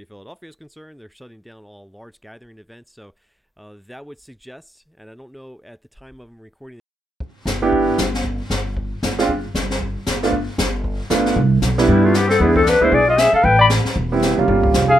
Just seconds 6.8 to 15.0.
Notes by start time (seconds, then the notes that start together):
7.20 brush sweep, kick
7.45 G1, snare, hi-hat pedal
7.62 B3 D4 E4 G4
7.72 brush sweep, kick
7.98 G1, snare, hi-hat pedal
8.14 snare
8.25 brush sweep, kick
8.50 G1, snare, hi-hat pedal
8.77 brush sweep, kick
9.03 G1, snare, hi-hat pedal
9.18 G#3 C4 D4 F4, snare
9.29 brush sweep, kick
9.54 G1, snare, hi-hat pedal
9.70 snare
9.81 brush sweep, kick
10.06 G1, snare, hi-hat pedal
10.23 A3 B3 D4 F4, snare
10.32 brush sweep, kick
10.58 G1, snare, hi-hat pedal
10.84 brush sweep, kick
11.10 G1 A3 B3 D4 F4, snare, hi-hat pedal
11.26 snare
11.36 C2, brush sweep, kick
11.62 B1, snare, hi-hat pedal
11.78 G3 B3 D4 E4, snare
11.88 G2 G3 E4, brush sweep, kick
12.03 A3 F4
12.14 B3 G4, snare, hi-hat pedal
12.27 C4 A4, snare
12.39 E2 G#3 B3 D4 E4 G#4, brush sweep, kick
12.54 C4 A4, kick
12.64 D4, snare, hi-hat pedal
12.69 B4
12.81 D2 G#3 B3 D4 E4 C5
12.92 B1 G#4 D5, brush sweep, kick
13.08 F4 D#5
13.17 G#4 E5, snare, hi-hat pedal
13.33 A4 F5, muted upright bass stroke
13.43 A1 B4 G5, brush sweep, kick
13.59 D5 B5
13.70 snare, hi-hat pedal
13.85 muted upright bass stroke, snare
13.96 E1, brush sweep, kick
14.12 G3 B3 C4 E4
14.22 snare, hi-hat pedal
14.38 F1 G3 A#3 C#4 F4
14.48 G1 G3 A#3 C#4 F4, brush sweep, kick
14.63 kick
14.74 F1, snare, hi-hat pedal
14.88 G#4 F5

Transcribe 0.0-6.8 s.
of Philadelphia is concerned, they're shutting down all large gathering events. So uh, that would suggest, and I don't know at the time of recording